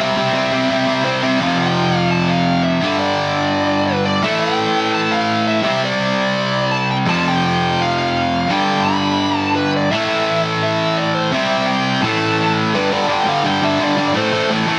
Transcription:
Already playing: C3
0.00 G3 C4 E5
0.17 C3 G3 C4
0.34 C3 G3 C4
0.52 C3 G3 C4
0.70 C3 G3 C4
0.85 C3 G3 C4
1.04 C3 G3 C4 C5
1.22 C3 G3 C4 E5
1.39 F2 C3 F3 F5
1.59 G5
2.11 A5
2.28 F5
2.64 E5
2.81 G2 D3 G3
2.99 D5
3.88 B4
4.05 D5
4.22 A2 E3 A3 E5
4.40 G5
4.94 A5
5.11 F5
5.47 E5
5.63 C3 G3 C4
5.85 D5
6.71 A5
6.91 G5
7.05 F2 C3 F3 A5
7.28 G5
7.46 G5
7.82 F5
7.98 F5
8.48 G2 D3 G3 G5
8.84 B5
9.38 A5
9.56 B4
9.76 D5
9.91 A2 E3 A3 E5
10.63 E5
10.97 D5
11.15 C5
11.32 C3 G3 C4 E5
11.67 G5
12.01 A2 E3 A3 A5
12.74 G2 D3 G3 B4
12.91 G2 D3 G3 D5
13.07 G2 D3 G3
13.13 G5
13.24 G2 D3 G3
13.28 F5
13.43 G2 D3 G3 G5
13.62 G2 D3 G3 E5
13.79 G2 D3 G3
13.84 D5
13.97 G2 D3 G3
14.08 D5
14.14 A2 E3 A3 C5
14.33 A2 E3 A3
14.50 A2 E3 A3
14.67 A2 E3 A3

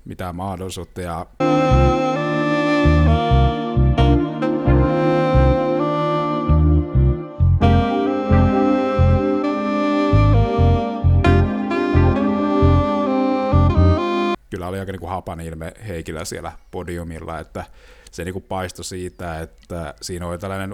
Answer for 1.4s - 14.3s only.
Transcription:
Already playing: D#3 A#3 C4 D4 D#4 F4
1.71 C2
2.16 D4
2.85 D#2
3.08 A#3
3.31 C2
3.76 C2
3.97 C2 A#3 D4 D#4 F4
4.43 C4
4.65 C2 D#3 A#3 D4 F4
5.34 C2
5.80 D4
6.49 D#2
6.95 C2
7.40 F1
7.60 F1 G#3 A#3 C4 D4 G4
8.07 C4
8.29 F1 G#3 C4 D4 G4
8.98 F1
9.43 D4
10.13 G#1
10.34 A#3
10.58 F1
11.04 F1
11.24 F1 G#3 C4 D4 F4 G4
11.71 F4
11.93 F1 G#3 C4 D4 G4
12.16 D4
12.62 F1
13.07 C4
13.52 F1 D4
13.69 F4
13.75 F2 D#4
13.98 F4

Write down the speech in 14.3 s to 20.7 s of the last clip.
kyllä oli aika niin kuin hapan ilme Heikillä siellä podiumilla, että se niin paistoi siitä, että siinä oli tällainen